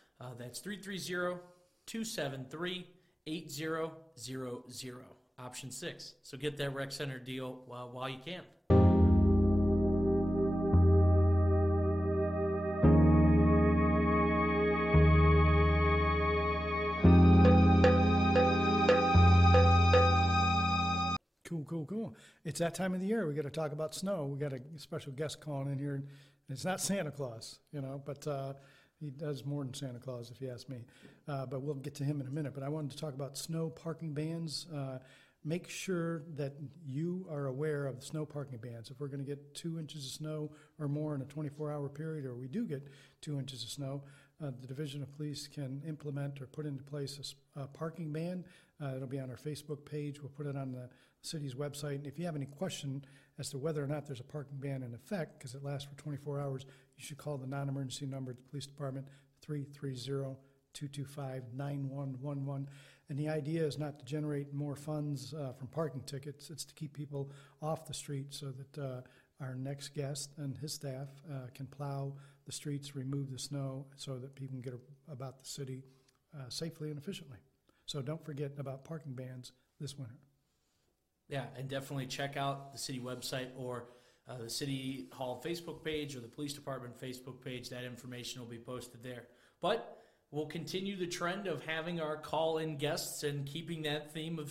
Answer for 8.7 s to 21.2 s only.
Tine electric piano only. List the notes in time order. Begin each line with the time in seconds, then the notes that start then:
Already playing: F3 G#3 C4 D#4 G4
12.83 F3 A#3 C#4 D#4 G#4
17.04 F3 G#3 C4 D#4 G4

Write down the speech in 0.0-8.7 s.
Uh, that's 330 273 8000, option 6. So get that rec center deal while, while you can.